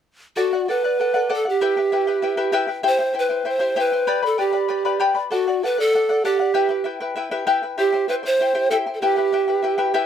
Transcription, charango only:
0.36 A4 D5 F#5
0.53 D5 F#5
0.68 A4 D5 F#5
0.84 D5 F#5
0.99 A4 D5 F#5
1.14 A4 D5 F#5
1.30 A4 D5 F#5
1.45 D5 F#5
1.61 E4 G4 B4 E5 G5
1.77 E4 B4 G5
1.92 E4 B4 E5 G5
2.07 E4 B4 G5
2.22 E4 B4 E5 G5
2.37 E4 G4 B4 E5 G5
2.52 E4 G4 B4 E5 G5
2.67 E4 B4 G5
2.83 E4 G4 C5 E5 G5
2.99 E4 C5 G5
3.13 E4 C5 E5 G5
3.29 E4 C5 G5
3.45 E4 C5 E5 G5
3.59 E4 G4 C5 E5 G5
3.76 E4 G4 C5 E5 G5
3.92 E4 C5 G5
4.07 G4 B4 D5 G5 B5
4.23 B4 D5 B5
4.38 B4 D5 G5 B5
4.53 B4 D5 B5
4.68 B4 D5 G5 B5
4.85 G4 B4 D5 G5 B5
5.00 G4 B4 D5 G5 B5
5.15 B4 D5 B5
5.31 A4 D5 F#5
5.48 D5 F#5
5.63 A4 D5 F#5
5.78 D5 F#5
5.94 A4 D5 F#5
6.09 A4 D5 F#5
6.25 A4 D5 F#5
6.39 D5 F#5
6.54 E4 G4 B4 E5 G5
6.69 E4 B4 G5
6.84 E4 B4 E5 G5
7.00 E4 B4 G5
7.16 E4 B4 E5 G5
7.31 E4 G4 B4 E5 G5
7.47 E4 G4 B4 E5 G5
7.63 E4 B4 G5
7.78 E4 G4 C5 E5 G5
7.92 E4 C5 G5
8.08 E4 C5 E5 G5
8.23 E4 C5 G5
8.40 E4 C5 E5 G5
8.55 E4 G4 C5 E5 G5
8.70 E4 G4 C5 E5 G5
8.86 E4 C5 G5
9.02 E4 G4 B4 E5 G5
9.17 E4 B4 G5
9.33 E4 B4 E5 G5
9.48 E4 B4 G5
9.62 E4 B4 E5 G5
9.78 E4 G4 B4 E5 G5
9.94 E4 G4 B4 E5 G5

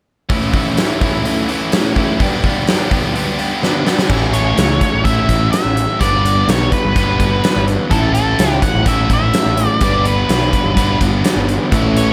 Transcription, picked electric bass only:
4.10 A1
4.58 C#2
4.94 A1
5.29 A1
5.65 A1
6.01 G1
6.48 B1
6.85 G1
7.20 G1
7.56 G1
7.91 A1
8.39 C#2
8.75 A1
9.10 A1
9.46 A1
9.82 G1
10.29 B1
10.64 G1
11.01 G1
11.36 G1
11.72 A1

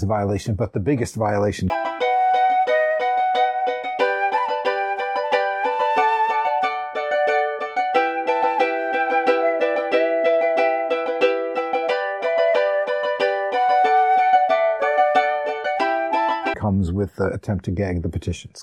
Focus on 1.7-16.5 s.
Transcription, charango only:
Already playing: G5
1.70 E4 E5 B5
1.85 E4 E5 B5
2.00 B4 D#5 F#5
2.34 B4 D#5 F#5
2.50 D#5 F#5
2.67 B4 D#5 F#5
2.99 B4 D#5 F#5
3.17 D#5 F#5
3.35 B4 D#5 F#5
3.67 B4 D#5 F#5
3.84 D#5 F#5
3.99 G4 B4 D5 G5 B5
4.32 B4 D5 G5 B5
4.48 B4 D5 B5
4.65 G4 B4 D5 G5 B5
4.99 B4 D5 G5 B5
5.16 B4 D5 B5
5.32 G4 B4 D5 G5 B5
5.64 B4 D5 G5 B5
5.80 B4 D5 B5
5.96 A4 D5 F#5
6.29 A4 D5 F#5
6.45 D5 F#5
6.63 A4 D5 F#5
6.95 A4 D5 F#5
7.11 D5 F#5
7.27 A4 D5 F#5
7.60 A4 D5 F#5
7.77 D5 F#5
7.94 E4 G4 B4 E5 G5
8.27 E4 B4 E5 G5
8.42 E4 B4 G5
8.59 E4 G4 B4 E5 G5
8.93 E4 B4 E5 G5
9.10 E4 B4 G5
9.27 E4 G4 B4 E5 G5
9.61 E4 B4 E5 G5
9.76 E4 B4 G5
9.92 E4 G4 B4 E5 G5
10.24 E4 B4 E5 G5
10.41 E4 B4 G5
10.57 E4 G4 B4 E5 G5
10.90 E4 B4 E5 G5
11.06 E4 B4 G5
11.21 E4 G4 B4 E5 G5
11.55 E4 B4 E5 G5
11.73 E4 B4 G5
11.89 G4 B4 D5 G5 B5
12.22 B4 D5 G5 B5
12.38 B4 D5 B5
12.54 G4 B4 D5 G5 B5
12.87 B4 D5 G5 B5
13.03 B4 D5 B5
13.20 G4 B4 D5 G5 B5
13.52 B4 D5 G5 B5
13.69 B4 D5 B5
13.84 A4 D5 F#5
14.17 A4 D5 F#5
14.33 D5 F#5
14.49 A4 D5 F#5
14.82 A4 D5 F#5
14.98 D5 F#5
15.15 A4 D5 F#5
15.46 A4 D5 F#5
15.64 D5 F#5
15.79 E4 G4 E5 G5 B5
16.13 E4 E5 G5 B5
16.29 E4 E5 B5
16.46 E4 G4 E5 G5 B5

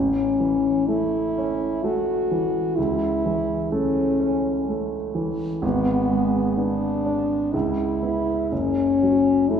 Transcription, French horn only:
Already playing: C#4
0.88 E4
1.83 F#4
2.76 E4
3.72 C#4
5.64 B3
6.57 D4
7.53 E4
8.52 C#4
9.49 E4

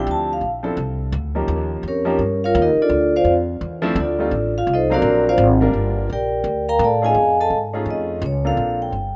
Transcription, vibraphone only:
0.11 A5
0.33 F5
1.88 C#4 G4 A#4 C#5
2.44 F4 A#4 C#5 F5
2.62 D#4 G4 A#4 D#5
2.82 D4 F4 A4 D5
3.16 F4 C5 D5 F5
4.00 D4 F4 A4 D5
4.58 F4 F5
4.74 D#4 A4 C5 D#5
4.94 D4 F#4 A#4 D5
5.29 F4 C5 D5 F5
6.13 G4 A#4 D5 G5
6.69 A#4 F5 G5 A#5
6.84 A4 D5 F5 A5
7.05 G#4 D#5 F5 G#5
7.41 A4 D#5 F5 A5
7.91 D#5
8.26 C#5
8.47 F5
8.82 G5

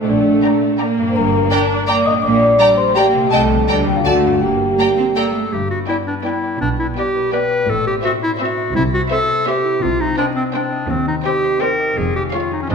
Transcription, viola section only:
Already playing: A3
0.81 A#3
1.51 D4
1.87 A#3
2.24 A#3
2.60 G3
2.96 A#3
3.32 A3
3.68 G3
4.05 A3
4.42 A#3
5.89 B3
6.25 B3
6.98 B3
7.33 B3
8.05 C4
8.40 C4
9.12 C4
9.47 C4
10.19 C4
10.54 C4
11.26 C4
11.62 C4
12.34 G#3
12.70 A3

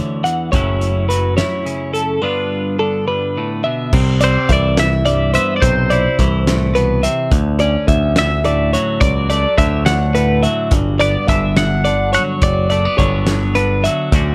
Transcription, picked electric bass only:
0.53 F#1
3.93 C2
4.49 C2
5.62 B1
6.19 C2
7.32 D2
7.88 D2
9.01 C#2
9.58 D2
10.72 G1
11.28 G1
12.42 F#1
12.99 G1
14.12 D2

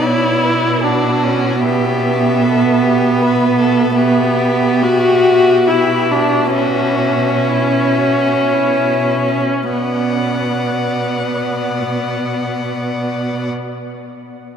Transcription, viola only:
0.02 E4
0.84 D4
1.24 C#4
1.63 B3
3.96 B3
4.83 F#4
5.68 E4
6.11 D4
6.54 C#4
9.73 B3

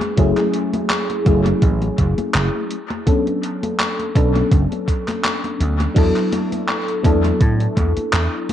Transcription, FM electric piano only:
Already playing: G#3 B3 C#4 E4 G#4
0.16 F#3 A3 C#4 E4 G#4
1.25 F#3 A3 C#4 E4 G#4
3.06 F#3 B3 C#4 D4 A4
4.15 F#3 B3 C#4 D4 A4
5.94 F#3 B3 D4 E4 A4
7.03 F#3 B3 D4 E4 A4

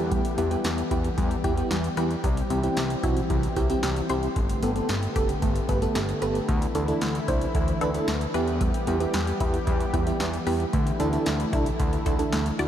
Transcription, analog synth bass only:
Already playing: E2
0.38 E2
0.64 E2
0.91 E2
1.18 E2
1.44 E2
1.71 E2
1.97 E2
2.24 C2
2.50 C2
2.77 C2
3.03 B1
3.30 C2
3.57 C2
3.83 C2
4.10 C2
4.36 G1
4.63 G1
4.89 G1
5.16 F#1
5.42 G1
5.69 G1
5.96 G1
6.22 G1
6.49 D2
6.75 D2
7.02 D2
7.28 C2
7.55 D2
7.81 D2
8.08 D2
8.34 E2
8.88 E2
9.14 E2
9.40 E2
9.67 E2
9.94 E2
10.21 E2
10.47 E2
10.73 D2
11.00 D2
11.26 D2
11.53 C2
11.80 D2
12.06 D2
12.33 D2
12.59 D2

